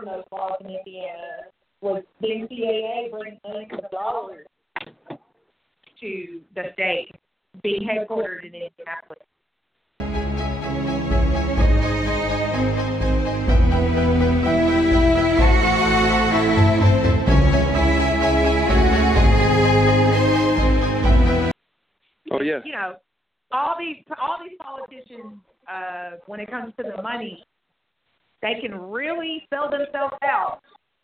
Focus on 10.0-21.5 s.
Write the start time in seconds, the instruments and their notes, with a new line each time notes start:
Already playing: french horn section C#3, cello section G#3, string section G#3 E4 G#4 C#5, violin section G#4
10.13 double bass section C#2, viola section G#4 E5, violin section G#5
10.37 viola section G#4 E5, violin section G#5
10.62 double bass section C#2, french horn section E3, cello section C#4, viola section G#4 E5, violin section C#5 G#5
10.86 viola section G#4 E5, violin section G#5
11.10 double bass section C#2, viola section G#4 E5, violin section G#5, taiko
11.34 viola section G#4 E5, violin section G#5
11.55 double bass section G#1, french horn section G#3, cello section D#4, string section D#4 C5, viola section C5 D#5, violin section D#5 G#5, taiko
11.82 viola section C5 D#5, violin section G#5
12.06 double bass section G#1, viola section C5 D#5, violin section G#5
12.30 viola section C5 D#5, violin section G#5
12.52 double bass section G#1, french horn section D#3, cello section C4, viola section C5 D#5, violin section C5 G#5
12.77 viola section C5 D#5, violin section G#5
13.00 double bass section G#1, french horn section D#3, cello section C4, violin section C5 G#5, viola section C5 D#5, taiko
13.25 viola section C5 D#5, violin section G#5
13.48 double bass section E1, french horn section E3, cello section B3, string section B3 E4 G4 E5, violin section B4 G5, viola section B4 E5, taiko
13.71 viola section B4 E5, violin section G5
13.96 double bass section E1, viola section B4 E5, violin section G5
14.19 viola section B4 E5, violin section G5
14.44 double bass section E1, french horn section G3, cello section E4, viola section B4 E5, violin section E5 G5
14.67 viola section B4 E5, violin section G5
14.91 double bass section E1, viola section B4 E5, violin section G5, taiko
15.16 viola section B4 E5, violin section G5
15.37 double bass section A1, french horn section A3, string section C4 A4, cello section F#4, viola section C5 E5, violin section F#5 A5, taiko
15.61 viola section C5 E5, violin section A5
15.85 double bass section A1, viola section C5 E5, violin section A5
16.08 viola section C5 E5, violin section A5
16.31 double bass section A1, french horn section A3, cello section E4, viola section C5 E5, violin section E5 A5
16.56 viola section C5 E5, violin section A5, taiko low-mid
16.80 double bass section A1, french horn section E3, cello section C4, viola section C5 E5, violin section C5 A5, taiko low-mid
17.03 viola section C5 E5, violin section A5, taiko low
17.26 double bass section C#2, timpani C#3, french horn section E3, string section C#4 G#4 G#5, cello section C#4, viola section C#5 E5, violin section C#5 G#5, taiko
17.51 viola section C#5 E5, violin section G#5
17.74 double bass section C#2, french horn section G#3, cello section E4, viola section C#5 E5, violin section E5 G#5
17.98 viola section C#5 E5, violin section G#5
18.21 double bass section C#2, french horn section G#3, cello section E4, viola section C#5 E5, violin section E5 G#5
18.45 viola section C#5 E5, violin section G#5
18.68 double bass section C#2, french horn section A3, cello section F#4, viola section C#5 E5, violin section F#5 G#5, taiko
18.92 viola section C#5 E5, violin section G#5
19.15 double bass section G#1, timpani G#2, french horn section C4, string section C4 D#4, cello section G#4, viola section C5 D#5, violin section G#5, taiko
19.39 viola section C5 D#5, violin section G#5
19.63 double bass section G#1, viola section C5 D#5, violin section G#5
19.87 viola section C5 D#5, violin section G#5
20.10 double bass section G#1, french horn section D#4, viola section C5 D#5, cello section C5, violin section G#5 C6
20.34 viola section C5 D#5, violin section G#5
20.57 double bass section G#1, french horn section D#3, cello section C4, viola section C5 D#5, violin section C5 G#5, taiko
20.81 viola section C5 D#5, violin section G#5
21.03 double bass section E1, french horn section E3, string section B3 E4 G4 E5, cello section B3, viola section B4 E5, violin section B4 G5, taiko
21.27 viola section B4 E5, violin section G5